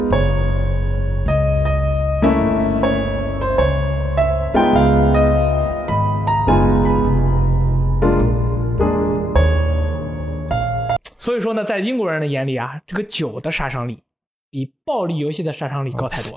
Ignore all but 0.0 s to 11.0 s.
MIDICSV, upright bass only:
0, 0, Header, 1, 3, 480
1, 0, Start_track
1, 0, Tempo, 578592
1, 92, Time_signature, 4, 2, 24, 8
1, 9097, End_track
2, 0, Start_track
2, 0, Title_t, "Upright bass"
2, 0, Program_c, 0, 32
2, 86, Note_on_c, 0, 30, 77
2, 1015, Note_off_c, 0, 30, 0
2, 1044, Note_on_c, 0, 37, 74
2, 1973, Note_off_c, 0, 37, 0
2, 2001, Note_on_c, 0, 31, 74
2, 2932, Note_off_c, 0, 31, 0
2, 2974, Note_on_c, 0, 37, 74
2, 3738, Note_off_c, 0, 37, 0
2, 3925, Note_on_c, 0, 37, 78
2, 4693, Note_off_c, 0, 37, 0
2, 4888, Note_on_c, 0, 32, 78
2, 5335, Note_off_c, 0, 32, 0
2, 5368, Note_on_c, 0, 30, 67
2, 5815, Note_off_c, 0, 30, 0
2, 5844, Note_on_c, 0, 29, 77
2, 6773, Note_off_c, 0, 29, 0
2, 6801, Note_on_c, 0, 34, 76
2, 7252, Note_off_c, 0, 34, 0
2, 7284, Note_on_c, 0, 40, 71
2, 7733, Note_off_c, 0, 40, 0
2, 7761, Note_on_c, 0, 39, 81
2, 8691, Note_off_c, 0, 39, 0
2, 8717, Note_on_c, 0, 34, 72
2, 9097, Note_off_c, 0, 34, 0
2, 9097, End_track
3, 0, Start_track
3, 0, Title_t, "Muted upright bass strokes"
3, 3762, Note_on_c, 9, 29, 36
3, 3845, Note_off_c, 9, 29, 0
3, 4727, Note_on_c, 9, 29, 37
3, 4810, Note_off_c, 9, 29, 0
3, 9097, End_track
0, 0, End_of_file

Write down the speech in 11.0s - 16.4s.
所以说呢，在英国人的眼里啊，这个酒的杀伤力比暴力游戏的杀伤力高太多了。